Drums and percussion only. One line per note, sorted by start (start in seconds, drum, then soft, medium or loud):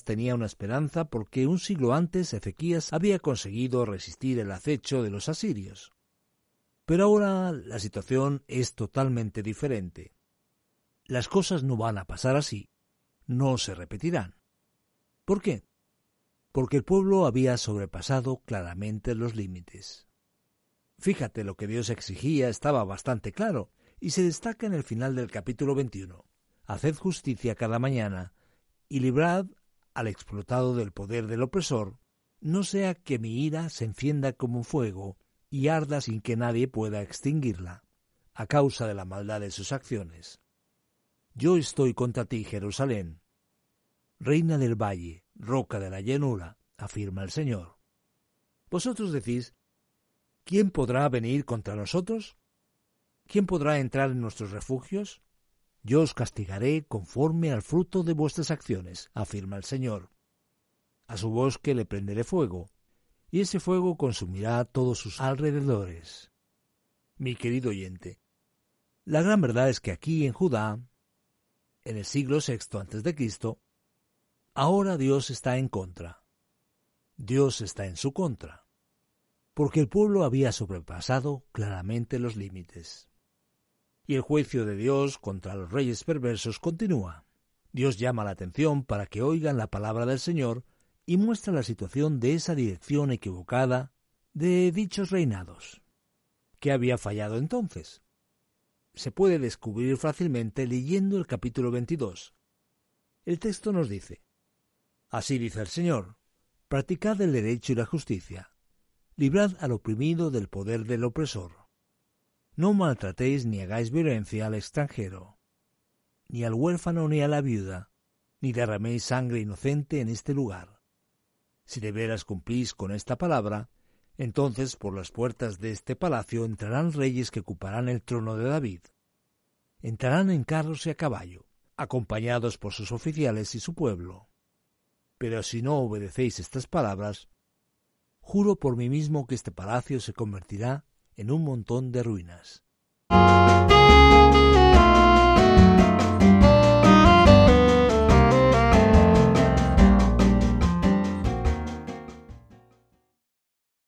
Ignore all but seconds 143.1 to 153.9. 143.26 snare soft
143.47 cross-stick medium
143.47 snare soft
143.68 kick soft
143.68 snare soft
143.89 kick soft
143.89 cross-stick soft
143.89 snare soft
144.10 snare soft
144.31 snare soft
144.52 kick soft
144.52 snare soft
144.73 kick medium
144.73 cross-stick medium
144.73 snare soft
144.94 snare soft
145.15 snare soft
145.36 kick soft
145.36 cross-stick medium
145.36 snare soft
145.57 kick medium
145.57 snare soft
145.78 snare soft
145.99 cross-stick medium
145.99 snare soft
146.20 kick soft
146.20 snare soft
146.41 kick medium
146.41 snare soft
146.62 snare soft
146.83 cross-stick medium
146.83 snare soft
147.04 kick soft
147.04 snare soft
147.25 kick medium
147.25 cross-stick medium
147.25 snare soft
147.46 snare soft
147.67 snare soft
147.88 kick soft
147.88 snare soft
148.09 kick medium
148.09 cross-stick medium
148.09 snare soft
148.30 snare soft
148.51 snare soft
148.72 kick soft
148.72 cross-stick medium
148.72 snare soft
148.93 kick soft
148.93 snare soft
149.14 snare soft
149.35 cross-stick medium
149.35 snare soft
149.56 kick soft
149.56 snare soft
149.77 kick medium
149.77 snare soft
149.98 snare soft
150.19 cross-stick medium
150.19 snare soft
150.40 kick soft
150.40 snare soft
150.61 kick medium
150.61 cross-stick medium
150.61 snare soft
150.82 snare soft
151.03 snare soft
151.24 kick soft
151.24 snare soft
151.45 kick medium
151.45 cross-stick soft
151.45 snare soft
151.66 snare soft
151.87 snare soft
152.08 kick soft
152.08 cross-stick soft
152.08 snare soft
152.29 kick soft
152.29 snare soft
152.50 snare soft
152.71 cross-stick soft
152.71 snare soft
152.92 kick soft
152.92 snare soft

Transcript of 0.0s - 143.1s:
tenía una esperanza porque un siglo antes Ezequías había conseguido resistir el acecho de los asirios. Pero ahora la situación es totalmente diferente. Las cosas no van a pasar así, no se repetirán. ¿Por qué? Porque el pueblo había sobrepasado claramente los límites. Fíjate, lo que Dios exigía estaba bastante claro, y se destaca en el final del capítulo 21. Haced justicia cada mañana, y librad al explotado del poder del opresor, no sea que mi ira se encienda como fuego y arda sin que nadie pueda extinguirla, a causa de la maldad de sus acciones. Yo estoy contra ti, Jerusalén, Reina del valle, roca de la llanura, afirma el Señor. Vosotros decís, ¿quién podrá venir contra nosotros? ¿Quién podrá entrar en nuestros refugios? Yo os castigaré conforme al fruto de vuestras acciones, afirma el Señor. A su bosque le prenderé fuego, y ese fuego consumirá todos sus alrededores. Mi querido oyente, la gran verdad es que aquí en Judá, en el siglo VI antes de Cristo, Ahora Dios está en contra. Dios está en su contra. Porque el pueblo había sobrepasado claramente los límites. Y el juicio de Dios contra los reyes perversos continúa. Dios llama la atención para que oigan la palabra del Señor y muestra la situación de esa dirección equivocada de dichos reinados. ¿Qué había fallado entonces? Se puede descubrir fácilmente leyendo el capítulo 22. El texto nos dice, Así dice el Señor, practicad el derecho y la justicia, librad al oprimido del poder del opresor. No maltratéis ni hagáis violencia al extranjero, ni al huérfano ni a la viuda, ni derraméis sangre inocente en este lugar. Si de veras cumplís con esta palabra, entonces por las puertas de este palacio entrarán reyes que ocuparán el trono de David. Entrarán en carros y a caballo, acompañados por sus oficiales y su pueblo pero si no obedecéis estas palabras, juro por mí mismo que este palacio se convertirá en un montón de ruinas.